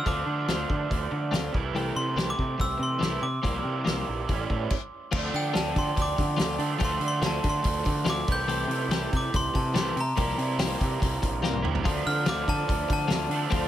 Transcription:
0.06 D2 D3 F3 A3 C4 D4 F4 D6, kick, open hi-hat
0.26 D3, muted clean electric guitar stroke
0.48 D2 A3 C4 F4, snare, open hi-hat
0.70 D3, muted clean electric guitar stroke, kick
0.90 D2, muted clean electric guitar stroke, kick, open hi-hat
1.11 D3, muted clean electric guitar stroke
1.31 D2 A3 C4 F4, snare, open hi-hat
1.52 C2 C3 E3 A3 E4, muted clean electric guitar stroke, kick
1.73 C2 E3 A3 C4 G4, open hi-hat
1.95 C3 C6, muted clean electric guitar stroke
2.16 C2 E3 A3 C4 G4, snare, open hi-hat
2.30 D6
2.37 C3, muted clean electric guitar stroke, kick
2.58 C2 E6, muted clean electric guitar stroke, kick, open hi-hat
2.78 C3, muted clean electric guitar stroke
2.83 C6
2.99 C2 C3 E3 A3 C4 G4, snare, open hi-hat
3.03 E4
3.22 C3 D6, muted clean electric guitar stroke
3.42 C2 C3 F3 G3 A#3 C4 E4 G4, kick, open hi-hat
3.64 C3, muted clean electric guitar stroke
3.85 C2 F3 A#3 C4 G4, snare, open hi-hat
4.07 A#1, muted clean electric guitar stroke
4.29 A1 A2 E3 G3 C#4 E4, muted clean electric guitar stroke, kick, open hi-hat
4.50 A2, muted clean electric guitar stroke, kick
4.70 kick, crash
5.11 D2 D3 F3 A3 C4 F4, kick, crash
5.15 D4
5.34 D3 G5, muted clean electric guitar stroke, open hi-hat
5.53 D2 F3 A3 C4 F4 A5, snare, open hi-hat
5.75 D3 C6, muted clean electric guitar stroke, kick, open hi-hat
5.95 D2, muted clean electric guitar stroke, kick, open hi-hat
6.02 D6
6.16 D3, muted clean electric guitar stroke, kick, open hi-hat
6.37 D2 F3 A3 C4 F4, snare, open hi-hat
6.58 D3 F3 A3 D4, muted clean electric guitar stroke, open hi-hat
6.78 D2 D3 F3 A3 C4 F4, kick, open hi-hat
6.83 A3 D4 C6
7.00 D3, muted clean electric guitar stroke, open hi-hat
7.08 C6
7.22 D2 F3 A3 C4 F4, snare, open hi-hat
7.26 A5
7.43 D3, muted clean electric guitar stroke, kick, open hi-hat
7.50 C6
7.63 D2, muted clean electric guitar stroke, kick, open hi-hat
7.84 D3, muted clean electric guitar stroke, kick, open hi-hat
8.04 D2 F3 A3 C4 F4, snare, open hi-hat
8.10 D6
8.27 C2 C3 E3 A3 E4, muted clean electric guitar stroke, kick, open hi-hat
8.32 G6
8.46 C2 E3 A3 C4 G4, open hi-hat
8.68 C3, muted clean electric guitar stroke, open hi-hat
8.88 C2 E3 A3 C4 G4, snare, open hi-hat
9.11 C3, muted clean electric guitar stroke, kick, open hi-hat
9.17 D6
9.33 C2 C6, muted clean electric guitar stroke, kick, open hi-hat
9.54 C3 A5, muted clean electric guitar stroke, kick, open hi-hat
9.74 C2 C3 E3 A3 C4 G4, snare, open hi-hat
9.78 E4 C6
9.96 C3, muted clean electric guitar stroke, open hi-hat
10.01 A#5
10.16 C2 C3 F3 G3 A#3 C4 E4 G4, kick, open hi-hat
10.38 C3, muted clean electric guitar stroke, open hi-hat
10.58 C2 F3 A#3 C4 G4, snare, open hi-hat
10.79 C3, muted clean electric guitar stroke, kick, open hi-hat
11.00 C2, muted clean electric guitar stroke, kick, open hi-hat
11.22 A#1, muted clean electric guitar stroke, kick, open hi-hat
11.41 C2 F3 A#3 C4 G4, snare
11.53 high tom
11.62 D2 C3 G3 A#3 E4, muted clean electric guitar stroke, mid tom
11.75 floor tom
11.84 D2 D3 F3 A3 C4 D4 F4 C5 D5 A5, kick, open hi-hat
12.05 D3 F6, muted clean electric guitar stroke, open hi-hat
12.26 D2 F3 A3 C4 F4 D6, snare, open hi-hat
12.48 D3 A5, kick, open hi-hat
12.68 D2, muted clean electric guitar stroke, kick, open hi-hat
12.88 D3, muted clean electric guitar stroke, kick, open hi-hat
12.93 A5
13.08 D2 F3 A3 C4 F4, snare, open hi-hat
13.29 D3 A3 D4, muted clean electric guitar stroke, open hi-hat
13.33 D3 F3
13.50 D2 D3 F3 A3 C4 F4, kick, open hi-hat
13.55 A3 D4

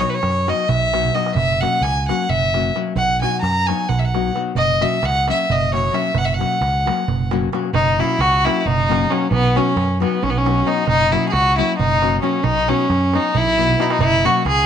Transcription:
0.00 F#3 B3 D#4 F#4 C#5, darbuka tek
0.10 B4, darbuka tek
0.14 C#5
0.23 F#2, darbuka tek
0.36 darbuka tek
0.47 F#3 B3 D#4 F#4 D#5, darbuka tek
0.59 darbuka tek
0.69 B1 E5, darbuka dum
0.82 darbuka tek
0.92 F#3 B3 D#4 F#4, darbuka tek
1.05 darbuka dum
1.13 F#3 B3 D#4 F#4 D#5, darbuka tek
1.26 darbuka tek
1.35 F#1 E5, darbuka dum
1.50 darbuka tek
1.61 F#3 A#3 C#4 F#4 F#5, darbuka tek
1.81 C#2 G#5, darbuka tek
2.08 F#3 A#3 C#4 F#4 F#5, darbuka tek
2.29 F#1 E5, darbuka dum
2.41 darbuka tek
2.54 F#3 A#3 C#4 F#4, darbuka tek
2.75 F#3 A#3 C#4 F#4, darbuka tek
2.87 darbuka tek
2.95 B1 F#5, darbuka dum
3.10 darbuka tek
3.21 F#3 B3 D#4 F#4 G#5, darbuka tek
3.41 F#2 A#5, darbuka tek
3.67 F#3 B3 D#4 F#4 G#5, darbuka tek
3.89 B1 F#5, darbuka dum
3.99 E5, darbuka tek
4.05 F#5
4.14 F#3 B3 D#4 F#4, darbuka tek
4.35 F#3 B3 D#4 F#4, darbuka tek
4.46 darbuka tek
4.55 F#1 D#5, darbuka dum
4.69 darbuka tek
4.81 F#3 A#3 C#4 F#4 E5, darbuka tek
5.03 C#2 F#5, darbuka tek
5.28 F#3 A#3 C#4 F#4 E5, darbuka tek
5.50 F#1 D#5, darbuka dum
5.62 darbuka tek
5.72 F#3 A#3 C#4 F#4 C#5, darbuka tek
5.92 F#3 A#3 C#4 F#4 E5, darbuka tek
6.04 darbuka tek
6.14 F#1 F#5, darbuka dum
6.25 E5, darbuka tek
6.34 F#5
6.39 F#3 A#3 C#4 F#4, darbuka tek
6.61 C#2, darbuka tek
6.75 darbuka tek
6.86 F#3 A#3 C#4 F#4, darbuka tek
6.99 darbuka tek
7.08 F#1, darbuka dum
7.20 darbuka tek
7.31 F#3 A#3 C#4 F#4, darbuka tek
7.43 darbuka tek
7.52 F#3 A#3 C#4 F#4, darbuka tek
7.65 darbuka tek
7.73 F#1 D#4, darbuka dum
7.88 darbuka tek
7.98 F#3 A#3 C#4 E4 F#4, darbuka tek
8.19 C#2 F#4, darbuka tek
8.44 F#3 A#3 C#4 E4 F#4, darbuka tek
8.60 E4
8.65 F#1 D#4, darbuka dum
8.80 darbuka tek
8.88 F#3 A#3 C#4 F#4, darbuka tek
9.10 F#3 A#3 C#4 F#4, darbuka tek
9.23 darbuka tek
9.31 B1 B3, darbuka dum
9.44 darbuka tek
9.55 F#3 B3 C#4 D#4 F#4, darbuka tek
9.76 F#2, darbuka tek
10.00 F#3 B3 D#4 F#4, darbuka tek
10.23 B1 C#4, darbuka dum
10.30 B3
10.35 C#4, darbuka tek
10.45 F#3 B3 D#4 F#4, darbuka tek
10.65 F#3 B3 D#4 F#4, darbuka tek
10.77 darbuka tek
10.87 F#1 D#4, darbuka dum
11.01 darbuka tek
11.12 F#3 A#3 C#4 E4 F#4, darbuka tek
11.29 F#4 G#4
11.33 C#2, darbuka tek
11.57 F#3 A#3 C#4 E4 F#4, darbuka tek
11.77 F#1 D#4, darbuka dum
11.92 darbuka tek
12.02 F#3 A#3 C#4 F#4, darbuka tek
12.22 F#3 A#3 C#4 F#4, darbuka tek
12.34 darbuka tek
12.44 B1 D#4, darbuka dum
12.57 darbuka tek
12.68 F#3 B3 C#4 D#4 F#4, darbuka tek
12.80 darbuka tek
12.90 F#2, darbuka tek
13.02 darbuka tek
13.13 F#3 B3 D#4 F#4, darbuka tek
13.25 darbuka tek
13.35 B1 E4, darbuka dum
13.46 darbuka dum
13.58 F#3 B3 D#4 F#4, darbuka dum
13.69 darbuka dum
13.78 F#3 B3 D#4 E4 F#4, darbuka tek
13.90 D#4, darbuka tek
13.99 F#1 E4, darbuka dum
14.13 darbuka tek
14.24 F#3 A#3 C#4 F#4, darbuka tek
14.45 C#2 G#4, darbuka tek

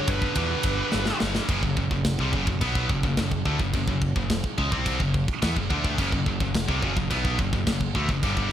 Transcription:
Already playing: G2 D3 G3 C#5
0.08 G1 B4, kick, ride
0.22 kick
0.35 E2 G2 D3 G3, kick, ride
0.63 G1, kick, ride
0.92 G1, snare
1.06 snare
1.20 G1, snare
1.35 snare
1.49 F#1 F#2 C#3, kick, crash
1.63 F#1 F#2 C#3, kick
1.76 F#1 F#2 C#3, kick
1.91 F#1 F#2 C#3, kick
2.05 kick, snare, crash
2.19 C2 C3 G3, kick
2.33 F#1 F#2 C#3, kick
2.47 F#1 F#2 C#3, kick
2.61 B1 B2 F#3 B3, kick, crash
2.75 kick
2.89 F#1 F#2 C#3, kick
3.03 F#1 F#2 C#3, kick
3.17 F#1 F#2 C#3, kick, snare, crash
3.32 kick
3.45 D2 D3 A3, kick
3.59 F#1 F#2 C#3, kick
3.73 F#1 F#2 C#3, kick, crash
3.88 F#1 F#2 C#3, kick
4.02 kick
4.16 F#1 F#2 C#3, kick
4.30 kick, snare, crash
4.44 kick
4.58 C#2 C#3 G#3, kick
4.72 C2 C3 G3 C4, kick
4.86 kick, crash
5.00 F#1 F#2 C#3, kick
5.14 kick
5.28 kick
5.42 E2 E3 B3, kick, snare, crash
5.56 F#1 F#2 C#3, kick
5.70 D2 D3 A3 D4, kick
5.85 kick
5.98 F#1 F#2 C#3, kick, crash
6.12 F#1 F#2 C#3, kick
6.26 F#1 F#2 C#3, kick
6.40 F#1 F#2 C#3, kick
6.55 kick, snare, crash
6.68 C2 C3 G3, kick
6.82 F#1 F#2 C#3, kick
6.96 F#1 F#2 C#3, kick
7.10 B1 B2 F#3 B3, kick, crash
7.25 kick
7.39 F#1 F#2 C#3, kick
7.53 F#1 F#2 C#3, kick
7.67 F#1 F#2 C#3, kick, snare, crash
7.81 kick
7.95 D2 D3 A3, kick
8.09 F#1 F#2 C#3, kick
8.23 G1 G2 D3 G3, kick, crash
8.37 kick

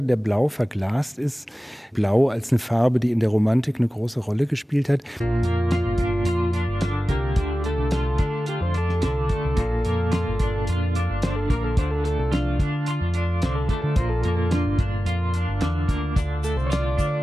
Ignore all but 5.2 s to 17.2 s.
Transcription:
Already playing: A#1 A#2 D4 F4 D5 F5
5.20 A#4
5.43 F2 A#3, closed hi-hat
5.71 F4, snare, closed hi-hat
5.85 G1
5.98 D4, kick, closed hi-hat
6.25 F2 F4, closed hi-hat
6.53 D4, closed hi-hat
6.67 G1
6.81 D3, snare, closed hi-hat
7.09 C2 A#3 G4, kick, closed hi-hat
7.36 D2 D3 A4, kick, closed hi-hat
7.64 A3 A4, closed hi-hat
7.78 C2
7.91 F4, snare, closed hi-hat
8.18 D3 D4, kick, closed hi-hat
8.46 F4 G4, closed hi-hat
8.61 F2 C5
8.74 D4 A4, closed hi-hat
8.89 snare
9.02 C2 D3 A4, snare, closed hi-hat
9.29 A3, kick, closed hi-hat
9.45 C2
9.57 A#1 A#2 A#3 F5, kick, closed hi-hat
9.85 F2 A#3, closed hi-hat
10.12 F4, snare, closed hi-hat
10.27 G1
10.39 D4, kick, closed hi-hat
10.67 F2 F4, closed hi-hat
10.95 D4, closed hi-hat
11.10 G1
11.22 D3 C5, snare, closed hi-hat
11.36 A4
11.50 A#1 A#3 A#4, kick, closed hi-hat
11.64 A4
11.77 D2 D3 A4 C5 F5, kick, closed hi-hat
11.91 A4
12.04 A3 A4, closed hi-hat
12.19 C2 A4
12.31 F3 D4 F4, snare, closed hi-hat
12.59 D3 D4, kick, closed hi-hat
12.86 F4, closed hi-hat
13.01 F2
13.14 D4, closed hi-hat
13.42 C2 D3 C5, snare, closed hi-hat
13.55 A4
13.69 A3 A4, kick, closed hi-hat
13.82 D3 A4
13.96 A#1 A#2 F4 A#4 C5, kick, closed hi-hat
14.09 A4
14.23 F2 A#3 A4, closed hi-hat
14.37 A4
14.51 D4 F4, snare, closed hi-hat
14.65 G1
14.79 D4, kick, closed hi-hat
15.05 F2 F4, closed hi-hat
15.34 D4, closed hi-hat
15.48 G1
15.61 E2 D3, snare, closed hi-hat
15.88 D2 A#3, kick, closed hi-hat
16.16 D2 D3 A4 D5, kick, closed hi-hat, shaker
16.43 A3 A4, closed hi-hat, shaker
16.56 C2 C5, shaker
16.66 F4 C#5
16.71 D5, snare, closed hi-hat, shaker
16.97 D3 D4, kick, closed hi-hat, shaker

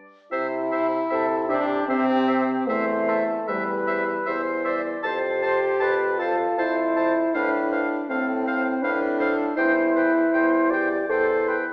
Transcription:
0.32 C3 E4 C5 E5
0.72 C5 E5
1.10 C3 A4 C5 E5
1.49 D4 G4 C5 E5
1.88 C3 C4 C5 E5
2.28 C5 E5
2.68 E2 A3 C5 E5
3.08 A4 C5 E5
3.48 E2 G3 B4 C5 E5
3.88 C5 E5
4.26 E2 C5 E5
4.65 C5 D5 E5
5.03 F2 G4 C5 A5
5.42 C5 A5
5.80 F2 B4 C5 A5
6.19 F4 A4 C5 A5
6.58 F2 E4 C5 A5
6.96 C5 A5
7.34 A2 D4 B4 C5 F5
7.71 C5 F5
8.08 A2 C4 A4 C5 F5
8.46 C5 F5
8.82 A2 D4 B4 C5 F5
9.19 A4 C5 F5
9.57 E2 E4 C5 G5
9.95 B4 C5 G5
10.32 E2 C5 G5
10.70 G4 C5 D5 G5
11.09 E2 A4 C5 G5
11.48 B4 C5 G5

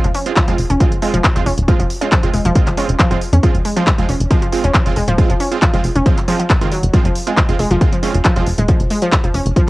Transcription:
0.04 F1 F3, closed hi-hat
0.15 C#4, open hi-hat
0.26 G#3 C4 F4, closed hi-hat
0.36 F3, kick, clap, closed hi-hat
0.48 F1 F3 G#3 C4 F4, closed hi-hat
0.58 F1, open hi-hat
0.70 F1 C#4, closed hi-hat
0.80 F3 G#3 C4 F4, kick, closed hi-hat
0.92 closed hi-hat
1.02 G#3 C4 F4, open hi-hat
1.13 F1 F3, closed hi-hat
1.24 kick, clap, closed hi-hat
1.35 F1 F3 G#3 C4 F4, closed hi-hat
1.46 F1 C#4, open hi-hat
1.57 D#1, closed hi-hat
1.68 F3 G#3 C4 F4, kick, closed hi-hat
1.79 F1 F3, closed hi-hat
1.90 open hi-hat
2.01 G#3 C4 C#4 F4, closed hi-hat
2.12 F3, kick, clap, closed hi-hat
2.23 F1 G#3 C4 F4, closed hi-hat
2.34 F1 G#3, open hi-hat
2.45 F1 F3, closed hi-hat
2.55 G#3 C4 F4, kick, closed hi-hat
2.67 G#1 F3, clap, closed hi-hat
2.77 G#3 C4 C#4 F4, open hi-hat
2.89 F1, closed hi-hat
2.99 F3, kick, clap, closed hi-hat
3.11 D#1 F3 G#3 C4 F4, closed hi-hat
3.21 open hi-hat
3.33 F2 C#4, closed hi-hat
3.43 F3 G#3 C4 F4, kick, closed hi-hat
3.55 F1, closed hi-hat
3.65 G#3, open hi-hat
3.76 F3 G#3 C4 F4, closed hi-hat
3.87 kick, clap, closed hi-hat
3.98 F1 F3 G#3 C4 F4, closed hi-hat
4.09 F1 C#4, open hi-hat
4.20 F1, closed hi-hat
4.31 F3 G#3 C4 F4, kick, closed hi-hat
4.42 F3, closed hi-hat
4.52 G#3 C4 F4, open hi-hat
4.64 F1 C#4, closed hi-hat
4.75 F3, kick, clap, closed hi-hat
4.86 F1 G#3 C4 F4, closed hi-hat
4.96 F1 G#3, open hi-hat
5.08 D#1 F3, closed hi-hat
5.18 G#3 C4 F4, kick, closed hi-hat
5.30 F1 F3, closed hi-hat
5.40 C#4, open hi-hat
5.52 G#3 C4 F4, closed hi-hat
5.62 F3, kick, clap, closed hi-hat
5.74 F1 F3 G#3 C4 F4, closed hi-hat
5.84 F1, open hi-hat
5.96 F1 C#4, closed hi-hat
6.06 F3 G#3 C4 F4, kick, closed hi-hat
6.18 clap, closed hi-hat
6.28 F3 G#3 C4 F4, open hi-hat
6.39 F3, closed hi-hat
6.50 kick, clap, closed hi-hat
6.61 D#3 G#3 C4 F4, closed hi-hat
6.72 F#3, open hi-hat
6.83 F1, closed hi-hat
6.93 F3 G#3 C4 F4, kick, closed hi-hat
7.05 F1 F3, closed hi-hat
7.15 open hi-hat
7.27 G#3 C4 F4, closed hi-hat
7.37 F3, kick, clap, closed hi-hat
7.49 F1 G#3 C4 F4, closed hi-hat
7.59 F1 G#3, open hi-hat
7.71 F1 F3, closed hi-hat
7.81 G#3 C4 F4, kick, closed hi-hat
7.93 F3, closed hi-hat
8.03 G#3 C4 C#4 F4, open hi-hat
8.14 F1, closed hi-hat
8.25 F3, kick, clap, closed hi-hat
8.36 F1 F3 G#3 C4 F4, closed hi-hat
8.47 F1, open hi-hat
8.58 D#1 G#3, closed hi-hat
8.68 F3, kick, closed hi-hat
8.80 F1, closed hi-hat
8.90 G#3, open hi-hat
9.02 F3, closed hi-hat
9.12 kick, clap, closed hi-hat
9.24 F1 F3, closed hi-hat
9.34 F1 C#4, open hi-hat
9.46 F1, closed hi-hat
9.56 F3, kick, closed hi-hat

